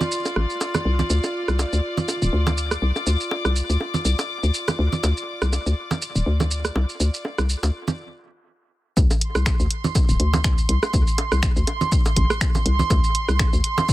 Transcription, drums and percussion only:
0.01 low conga, shaker
0.12 shaker
0.25 low bongo, shaker
0.36 cross-stick
0.50 shaker
0.61 low bongo, shaker
0.74 cross-stick, low conga, shaker
0.99 low conga, shaker
1.10 shaker
1.24 low bongo, shaker
1.48 cross-stick, shaker
1.59 low bongo, shaker
1.73 shaker
1.97 low conga, shaker
2.08 low bongo, shaker
2.22 shaker
2.47 low bongo, low conga, shaker
2.57 shaker
2.71 cross-stick, shaker
2.96 low bongo, shaker
3.07 shaker
3.20 shaker
3.31 low bongo
3.45 cross-stick, shaker
3.56 shaker
3.70 shaker
3.80 low bongo
3.94 low conga, shaker
4.05 shaker
4.19 low bongo, shaker
4.43 shaker
4.54 shaker
4.68 cross-stick, low bongo, low conga, shaker
4.92 low conga, shaker
5.03 low bongo, shaker
5.17 shaker
5.42 cross-stick, shaker
5.53 low bongo, shaker
5.66 shaker
5.91 low bongo, low conga, shaker
6.02 shaker
6.15 shaker
6.40 low bongo, low conga, shaker
6.51 shaker
6.65 cross-stick, shaker
6.76 low bongo
6.89 shaker
7.00 shaker
7.14 shaker
7.25 low bongo
7.38 cross-stick, shaker
7.49 shaker
7.63 low bongo, shaker
7.88 low conga, shaker
8.97 kick, shaker
9.11 low bongo, shaker
9.21 closed hi-hat
9.35 cross-stick, shaker
9.46 finger snap, kick, low bongo, shaker
9.60 shaker
9.70 closed hi-hat
9.84 low conga, shaker
9.95 kick, low bongo, shaker
10.09 shaker
10.20 closed hi-hat
10.33 low bongo, low conga, shaker
10.44 finger snap, kick, shaker
10.58 shaker
10.69 closed hi-hat
10.83 cross-stick, low bongo, shaker
10.94 kick, shaker
11.07 shaker
11.18 closed hi-hat, low bongo
11.32 cross-stick, shaker
11.43 finger snap, kick, shaker
11.56 shaker
11.67 closed hi-hat, low bongo
11.81 low conga, shaker
11.92 kick, shaker
12.06 low bongo, shaker
12.16 kick, closed hi-hat
12.30 cross-stick, shaker
12.41 finger snap, kick, shaker
12.55 low bongo, low conga, shaker
12.66 closed hi-hat
12.79 low conga, shaker
12.90 kick, low bongo, shaker
13.04 shaker
13.15 closed hi-hat
13.29 cross-stick, shaker
13.39 finger snap, kick, low bongo, shaker
13.53 shaker
13.64 closed hi-hat
13.78 low bongo, low conga, shaker
13.89 kick, shaker

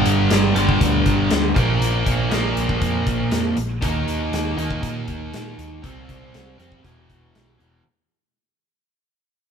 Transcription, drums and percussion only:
0.06 closed hi-hat
0.31 snare, closed hi-hat
0.56 closed hi-hat
0.69 kick
0.81 kick, closed hi-hat
1.06 kick, closed hi-hat
1.31 snare, closed hi-hat
1.56 kick, closed hi-hat
1.82 closed hi-hat
2.07 kick, closed hi-hat
2.31 snare, closed hi-hat
2.57 closed hi-hat
2.69 kick
2.82 kick, closed hi-hat
3.07 kick, closed hi-hat
3.31 snare, closed hi-hat
3.57 closed hi-hat
3.82 kick, closed hi-hat
4.08 closed hi-hat
4.33 snare, closed hi-hat
4.58 closed hi-hat
4.71 kick
4.83 kick, closed hi-hat
5.08 kick, closed hi-hat
5.34 snare, closed hi-hat
5.59 closed hi-hat
5.84 kick, closed hi-hat
6.09 kick, closed hi-hat
6.34 snare, closed hi-hat
6.60 closed hi-hat
6.72 kick
6.85 kick, closed hi-hat
7.10 kick, closed hi-hat
7.35 snare, closed hi-hat
7.60 closed hi-hat

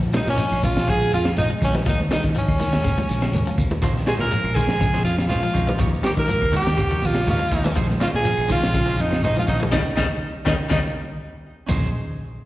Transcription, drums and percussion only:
0.02 shekere
0.13 snare, ride bell, high conga, claves, shekere
0.26 snare, ride bell, shekere
0.37 ride bell, shekere
0.51 claves, shekere
0.63 kick, ride bell, high conga, low conga, shekere
0.77 snare, shekere
0.88 kick, ride bell, claves, shekere
1.03 shekere
1.13 ride bell, shekere
1.25 snare, claves, shekere
1.37 ride bell, high conga, shekere
1.52 shekere
1.61 kick, ride bell, low conga, claves, shekere
1.75 snare, high conga, shekere
1.86 kick, ride bell, shekere
2.00 high conga, shekere
2.10 snare, ride bell, high conga, claves, shekere
2.24 kick, snare, ride bell, shekere
2.35 ride bell, shekere
2.48 kick, claves, shekere
2.60 snare, open hi-hat, high conga, low conga, shekere
2.73 snare, ride bell, shekere
2.84 kick, ride bell, claves, shekere
2.98 high conga, shekere
3.09 ride bell, low conga, shekere
3.22 snare, ride bell, claves, shekere
3.33 ride bell, high conga, shekere
3.49 shekere
3.58 kick, ride bell, low conga, claves, shekere
3.71 high conga, shekere
3.82 kick, ride bell, shekere
3.96 snare, shekere
4.07 snare, ride bell, high conga, claves, shekere
4.20 snare, ride bell, high conga, shekere
4.31 ride bell, shekere
4.44 claves, shekere
4.56 kick, ride bell, high conga, low conga, shekere
4.68 snare, shekere
4.80 kick, snare, ride bell, claves, shekere
4.94 snare, shekere
5.06 ride bell, shekere
5.18 snare, claves, shekere
5.30 ride bell, high conga, shekere
5.44 shekere
5.55 kick, ride bell, low conga, claves, shekere
5.68 high conga, shekere
5.80 kick, ride bell, shekere
5.94 shekere
6.04 snare, ride bell, high conga, claves, shekere
6.17 kick, ride bell, high conga, shekere
6.29 ride bell, shekere
6.42 kick, claves, shekere
6.53 open hi-hat, high conga, low conga, shekere
6.67 snare, ride bell, shekere
6.77 kick, ride bell, claves, shekere
6.93 shekere
7.02 snare, ride bell, low conga, shekere
7.15 snare, ride bell, claves, shekere
7.27 ride bell, high conga, shekere
7.42 shekere
7.51 kick, ride bell, low conga, claves, shekere
7.66 snare, high conga, shekere
7.76 kick, ride bell, shekere
7.90 snare, high conga, shekere
8.00 snare, ride bell, high conga, low conga, claves, shekere
8.14 snare, ride bell, shekere
8.25 ride bell, shekere
8.37 claves, shekere
8.49 kick, ride bell, high conga, low conga, shekere
8.62 snare, shekere
8.73 kick, snare, ride bell, claves, shekere
8.87 shekere
8.99 ride bell, shekere
9.12 snare, claves, shekere
9.22 ride bell, high conga, shekere
9.36 high conga, shekere
9.47 kick, snare, ride bell, low conga, claves, shekere
9.61 high conga, shekere
9.72 kick, snare, low conga, claves, shekere
9.97 kick, snare, low conga, claves, shekere
10.46 kick, snare, low conga, claves, shekere
10.70 kick, snare, low conga, claves, shekere
11.68 kick, floor tom, ride bell, low conga, claves, shekere

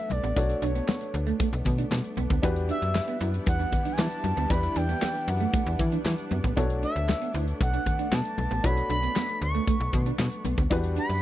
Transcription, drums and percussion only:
0.10 closed hi-hat, high conga
0.24 closed hi-hat
0.37 kick, closed hi-hat
0.49 closed hi-hat
0.62 closed hi-hat
0.76 closed hi-hat
0.89 snare, clap, high conga
1.01 closed hi-hat
1.14 closed hi-hat, muted conga
1.27 closed hi-hat
1.40 kick, closed hi-hat, muted conga
1.53 closed hi-hat
1.65 kick, closed hi-hat, muted conga, low conga
1.78 closed hi-hat
1.91 snare, clap, high conga
2.04 closed hi-hat
2.17 closed hi-hat, high conga
2.30 kick, closed hi-hat
2.43 kick, closed hi-hat
2.56 closed hi-hat
2.69 closed hi-hat
2.82 closed hi-hat
2.95 snare, clap, high conga
3.08 closed hi-hat
3.21 closed hi-hat
3.34 closed hi-hat
3.46 kick, closed hi-hat, muted conga
3.60 closed hi-hat
3.72 kick, closed hi-hat, muted conga, low conga
3.85 closed hi-hat
3.98 snare, clap, high conga
4.11 closed hi-hat
4.24 closed hi-hat, high conga
4.38 closed hi-hat
4.50 kick, closed hi-hat
4.63 closed hi-hat
4.76 closed hi-hat
4.89 closed hi-hat
5.02 snare, clap, high conga
5.14 closed hi-hat
5.28 closed hi-hat
5.41 closed hi-hat
5.53 kick, closed hi-hat, muted conga
5.67 closed hi-hat
5.79 kick, closed hi-hat, muted conga, low conga
5.92 closed hi-hat
6.05 snare, clap, high conga
6.18 closed hi-hat
6.31 closed hi-hat, high conga
6.44 kick, closed hi-hat
6.57 kick, closed hi-hat
6.70 closed hi-hat
6.83 closed hi-hat
6.96 closed hi-hat
7.09 snare, clap, high conga
7.21 closed hi-hat
7.35 closed hi-hat
7.48 closed hi-hat
7.61 kick, closed hi-hat, muted conga
7.74 closed hi-hat
7.86 kick, closed hi-hat, muted conga, low conga
7.99 closed hi-hat
8.12 snare, clap, high conga
8.25 closed hi-hat
8.38 closed hi-hat, high conga
8.52 closed hi-hat
8.64 kick, closed hi-hat
8.77 closed hi-hat
8.90 closed hi-hat
9.03 closed hi-hat
9.16 snare, clap, high conga
9.28 closed hi-hat
9.42 closed hi-hat, muted conga
9.55 closed hi-hat
9.68 kick, closed hi-hat, muted conga
9.81 closed hi-hat
9.93 kick, closed hi-hat, muted conga, low conga
10.06 closed hi-hat
10.19 snare, clap, high conga
10.32 closed hi-hat
10.45 closed hi-hat, high conga
10.58 kick, closed hi-hat
10.71 kick, closed hi-hat
10.84 closed hi-hat
10.96 closed hi-hat
11.10 closed hi-hat

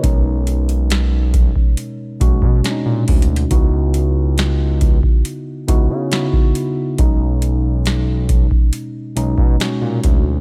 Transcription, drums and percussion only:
0.03 kick, closed hi-hat
0.47 closed hi-hat
0.69 closed hi-hat
0.90 snare, closed hi-hat
1.34 kick, closed hi-hat
1.56 kick
1.77 closed hi-hat
2.21 kick, closed hi-hat
2.42 kick
2.64 snare, closed hi-hat
3.08 kick, closed hi-hat, open hi-hat
3.22 closed hi-hat
3.36 closed hi-hat
3.51 kick, closed hi-hat
3.94 closed hi-hat
4.38 snare, closed hi-hat
4.81 kick, closed hi-hat
5.03 kick
5.25 closed hi-hat
5.68 kick, closed hi-hat
6.12 snare, closed hi-hat
6.33 kick
6.55 closed hi-hat
6.98 kick, closed hi-hat
7.42 closed hi-hat
7.86 snare, closed hi-hat
8.29 kick, closed hi-hat
8.51 kick
8.73 closed hi-hat
9.17 closed hi-hat
9.38 kick
9.60 snare, closed hi-hat
10.04 kick, closed hi-hat

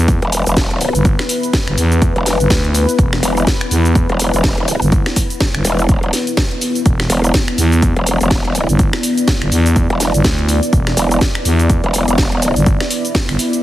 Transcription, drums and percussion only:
0.08 kick, closed hi-hat, cabasa
0.22 closed hi-hat
0.32 open hi-hat, cabasa
0.47 closed hi-hat, cabasa
0.57 kick, snare, closed hi-hat, cabasa
0.71 closed hi-hat
0.81 open hi-hat, cabasa
0.95 closed hi-hat, cabasa
1.05 kick, closed hi-hat, cabasa
1.19 finger snap, snare, closed hi-hat
1.29 open hi-hat, cabasa
1.43 closed hi-hat, cabasa
1.53 kick, snare, closed hi-hat, cabasa
1.68 finger snap, closed hi-hat
1.78 open hi-hat, cabasa
1.92 closed hi-hat, cabasa
2.02 kick, closed hi-hat, cabasa
2.16 closed hi-hat
2.26 snare, open hi-hat, cabasa
2.40 closed hi-hat, cabasa
2.50 kick, snare, closed hi-hat, cabasa
2.64 closed hi-hat
2.75 open hi-hat, cabasa
2.89 closed hi-hat, cabasa
2.99 kick, closed hi-hat, cabasa
3.13 finger snap, snare, closed hi-hat
3.23 open hi-hat, cabasa
3.37 closed hi-hat, cabasa
3.47 kick, snare, closed hi-hat, cabasa
3.61 finger snap, closed hi-hat
3.71 open hi-hat, cabasa
3.85 closed hi-hat, cabasa
3.95 kick, closed hi-hat, cabasa
4.09 closed hi-hat
4.20 open hi-hat, cabasa
4.34 closed hi-hat, cabasa
4.44 kick, snare, closed hi-hat, cabasa
4.58 closed hi-hat
4.68 open hi-hat, cabasa
4.82 closed hi-hat, cabasa
4.92 kick, closed hi-hat, cabasa
5.06 finger snap, snare, closed hi-hat
5.16 kick, open hi-hat, cabasa
5.30 closed hi-hat, cabasa
5.40 kick, snare, closed hi-hat, cabasa
5.55 finger snap, closed hi-hat
5.65 open hi-hat, cabasa
5.79 closed hi-hat, cabasa
5.89 kick, closed hi-hat, cabasa
6.03 closed hi-hat
6.13 snare, open hi-hat, cabasa
6.27 closed hi-hat, cabasa
6.37 kick, snare, closed hi-hat, cabasa
6.51 closed hi-hat
6.61 open hi-hat, cabasa
6.75 closed hi-hat, cabasa
6.86 kick, closed hi-hat, cabasa
7.00 finger snap, snare, closed hi-hat
7.10 open hi-hat, cabasa
7.24 closed hi-hat, cabasa
7.34 kick, snare, closed hi-hat, cabasa
7.48 finger snap, closed hi-hat
7.58 open hi-hat, cabasa
7.72 closed hi-hat, cabasa
7.82 kick, closed hi-hat, cabasa
7.96 closed hi-hat
8.07 open hi-hat, cabasa
8.21 closed hi-hat, cabasa
8.31 kick, snare, closed hi-hat, cabasa
8.45 closed hi-hat
8.55 open hi-hat, cabasa
8.69 closed hi-hat, cabasa
8.79 kick, closed hi-hat, cabasa
8.93 finger snap, snare, closed hi-hat
9.03 open hi-hat, cabasa
9.17 closed hi-hat, cabasa
9.28 kick, snare, closed hi-hat, cabasa
9.42 finger snap, closed hi-hat
9.52 open hi-hat, cabasa
9.66 closed hi-hat, cabasa
9.76 kick, closed hi-hat, cabasa
9.90 closed hi-hat
10.00 snare, open hi-hat, cabasa
10.14 closed hi-hat, cabasa
10.24 kick, snare, closed hi-hat, cabasa
10.39 closed hi-hat
10.49 open hi-hat, cabasa
10.63 closed hi-hat, cabasa
10.73 kick, closed hi-hat, cabasa
10.87 finger snap, snare, closed hi-hat
10.97 open hi-hat, cabasa
11.11 closed hi-hat, cabasa
11.21 kick, snare, closed hi-hat, cabasa
11.35 finger snap, closed hi-hat
11.45 open hi-hat, cabasa
11.59 closed hi-hat, cabasa
11.70 kick, closed hi-hat, cabasa
11.84 closed hi-hat
11.94 open hi-hat, cabasa
12.08 closed hi-hat, cabasa
12.18 kick, snare, closed hi-hat, cabasa
12.32 closed hi-hat
12.42 open hi-hat, cabasa
12.56 closed hi-hat, cabasa
12.66 kick, closed hi-hat, cabasa
12.80 finger snap, snare, closed hi-hat
12.91 open hi-hat, cabasa
13.05 closed hi-hat, cabasa
13.15 kick, snare, closed hi-hat, cabasa
13.29 finger snap, open hi-hat
13.39 open hi-hat, cabasa
13.53 closed hi-hat, cabasa

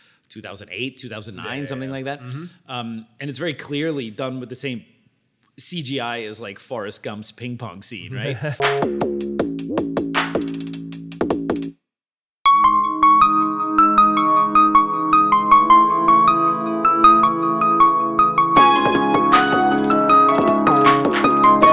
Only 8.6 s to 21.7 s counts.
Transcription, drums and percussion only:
8.63 clap, closed hi-hat
8.68 closed hi-hat
8.73 closed hi-hat
8.77 closed hi-hat
8.82 kick, closed hi-hat
9.01 kick, closed hi-hat
9.21 closed hi-hat
9.39 kick, closed hi-hat
9.59 closed hi-hat
9.78 kick, closed hi-hat
9.97 kick, closed hi-hat
10.15 clap, closed hi-hat
10.35 kick, closed hi-hat
10.41 closed hi-hat
10.48 closed hi-hat
10.54 closed hi-hat
10.60 closed hi-hat
10.67 closed hi-hat
10.73 closed hi-hat
10.92 closed hi-hat
11.12 closed hi-hat
11.21 kick
11.30 kick, closed hi-hat
11.50 kick, closed hi-hat
11.56 closed hi-hat
11.62 closed hi-hat
18.57 kick, closed hi-hat
18.76 open hi-hat
18.85 kick
18.95 kick, closed hi-hat
19.14 kick, closed hi-hat
19.33 clap, closed hi-hat
19.38 closed hi-hat
19.43 closed hi-hat
19.47 closed hi-hat
19.52 kick, closed hi-hat
19.71 closed hi-hat
19.78 closed hi-hat
19.84 closed hi-hat
19.91 closed hi-hat
20.09 closed hi-hat
20.29 closed hi-hat
20.35 kick, closed hi-hat
20.41 closed hi-hat
20.48 kick, closed hi-hat
20.67 kick, closed hi-hat
20.72 closed hi-hat
20.76 closed hi-hat
20.81 closed hi-hat
20.86 clap, closed hi-hat
20.91 closed hi-hat
20.95 closed hi-hat
21.00 closed hi-hat
21.05 kick, closed hi-hat
21.11 clap, closed hi-hat
21.18 closed hi-hat
21.24 kick, closed hi-hat
21.30 closed hi-hat
21.37 closed hi-hat
21.43 closed hi-hat
21.62 kick, closed hi-hat

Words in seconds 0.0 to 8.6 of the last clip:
2008, 2009, Yeah, something yeah. like that. Um, and it's very clearly done with the same CGI as like Forrest Gump's ping pong scene, right?